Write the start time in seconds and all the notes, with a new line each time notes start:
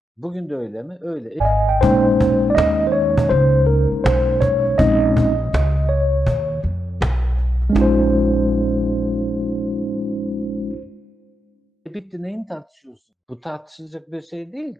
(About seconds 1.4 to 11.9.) Already playing: G#1 G#5
1.45 D#5, cajon slap
1.69 G5, cajon slap
1.81 A#1 G#3 A#3 C#4 D#4 C5, cajon bass
2.21 cajon bass
2.43 cajon slap
2.50 D5
2.55 D#2 D#5, cajon slap
2.87 C5
2.92 C#5, cajon slap
3.18 cajon bass
3.29 C#2 C5, cajon slap
3.66 A#4, cajon slap
3.92 muted upright bass stroke
4.04 B1 C5, cajon slap
4.41 C#5, cajon bass, cajon slap
4.65 cajon slap
4.78 A#1 G#3 C4 C#4 D#4 D#5, cajon bass
5.17 cajon bass
5.39 cajon slap
5.53 C#2, cajon slap
5.89 C#5, cajon slap
6.14 cajon slap
6.27 D#2, cajon bass
6.63 F2, cajon slap
7.01 B1, cajon slap
7.38 cajon slap
7.62 cajon slap
7.69 G#3 C#4
7.75 A#1 D#4 F4, cajon slap
7.81 C5